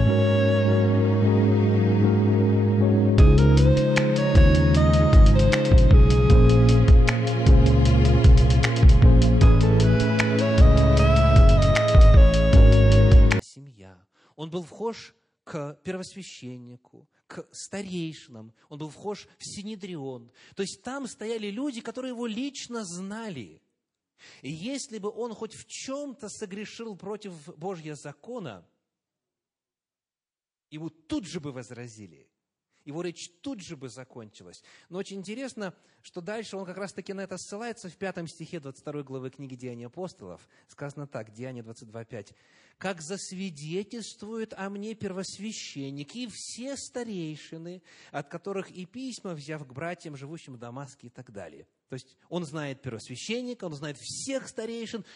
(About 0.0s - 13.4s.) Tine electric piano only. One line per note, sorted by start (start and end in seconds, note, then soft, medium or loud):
0.05 0.55 G#2 medium
0.05 0.55 G#3 medium
0.05 0.56 C#4 medium
0.05 0.56 F#4 medium
0.10 0.57 A#4 loud
0.64 1.13 G#2 medium
0.64 1.13 G#3 medium
0.64 1.14 C#4 medium
0.64 1.14 F#4 medium
0.68 1.15 A#4 medium
1.22 1.88 G#2 medium
1.22 1.88 G#3 medium
1.22 1.89 C#4 medium
1.22 1.89 F#4 medium
1.27 1.90 G#4 loud
2.00 2.66 G#2 medium
2.00 2.66 G#3 medium
2.00 2.67 C#4 medium
2.00 2.67 F#4 medium
2.05 2.68 A#4 medium
2.78 3.11 G#2 medium
2.78 3.12 G#3 medium
2.78 3.12 C#4 medium
2.78 3.13 F#4 medium
2.82 3.13 C#5 medium
3.17 4.15 C#3 medium
3.17 4.15 G#3 medium
3.17 4.16 D#4 medium
3.17 3.26 E4 medium
3.21 4.17 C5 loud
3.27 4.20 F4 medium
4.34 5.64 C#3 medium
4.34 5.65 G#3 medium
4.34 5.65 D#4 medium
4.34 5.66 F4 medium
4.34 4.43 C5 medium
4.45 5.69 C#4 medium
6.29 7.26 A#2 loud
6.29 7.27 A#3 medium
6.29 7.27 C#4 medium
6.29 7.28 G#4 medium
6.33 7.29 C5 loud
7.46 8.76 A#2 medium
7.46 8.76 A#3 medium
7.46 8.77 C#4 medium
7.46 8.77 G#4 medium
7.50 8.78 C5 loud
9.01 9.34 A#2 medium
9.01 9.35 A#3 medium
9.01 9.35 C#4 medium
9.01 9.36 G#4 medium
9.06 9.36 C5 medium
9.41 10.38 A2 medium
9.41 10.39 A3 medium
9.41 10.39 C#4 medium
9.41 10.40 G#4 medium
9.41 10.40 B4 loud
10.57 11.87 A2 medium
10.57 11.88 A3 medium
10.57 11.89 C#4 medium
10.57 11.89 G#4 medium
10.62 11.90 C#5 medium
12.53 13.39 G#2 loud
12.53 13.39 G#3 medium
12.53 13.39 C#4 loud
12.53 13.39 F#4 medium
12.57 13.39 A#4 loud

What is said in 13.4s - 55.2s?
семья. Он был вхож к первосвященнику, к старейшинам, он был вхож в Синедрион. То есть там стояли люди, которые его лично знали. И если бы он хоть в чем-то согрешил против Божьего закона, его тут же бы возразили– его речь тут же бы закончилась. Но очень интересно, что дальше он как раз-таки на это ссылается в пятом стихе 22 главы книги «Деяния апостолов». Сказано так, Деяние 22.5. «Как засвидетельствует о мне первосвященник и все старейшины, от которых и письма, взяв к братьям, живущим в Дамаске» и так далее». То есть он знает первосвященника, он знает всех старейшин,